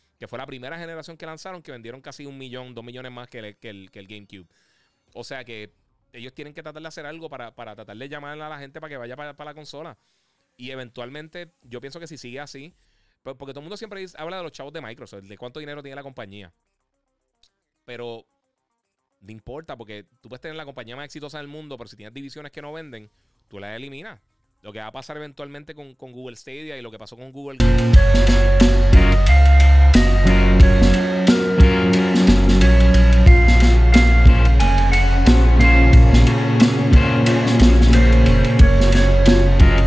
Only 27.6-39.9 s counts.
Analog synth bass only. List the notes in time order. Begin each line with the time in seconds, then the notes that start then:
27.60 F1
27.94 F#1
29.27 C#2
29.94 F#1
30.60 F#1
30.79 F#1
32.27 F#1
32.60 A#1
32.93 A#1
33.27 A#1
34.60 F1
35.26 A#1
35.93 A#1
36.12 A#1
37.60 A#1
38.26 F1
38.60 F#1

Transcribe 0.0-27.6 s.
Que fue la primera generación que lanzaron que vendieron casi un millón, dos millones más que el, que el, GameCube. O sea que ellos tienen que tratar de hacer algo para, tratar de llamar a la gente para que vaya para, para la consola. Y eventualmente, yo pienso que si sigue así, porque todo el mundo siempre habla de los chavos de Microsoft, de cuánto dinero tiene la compañía. Pero no importa, porque tú puedes tener la compañía más exitosa del mundo, pero si tienes divisiones que no venden, tú las eliminas. Lo que va a pasar eventualmente con, Google Stadia y lo que pasó con Google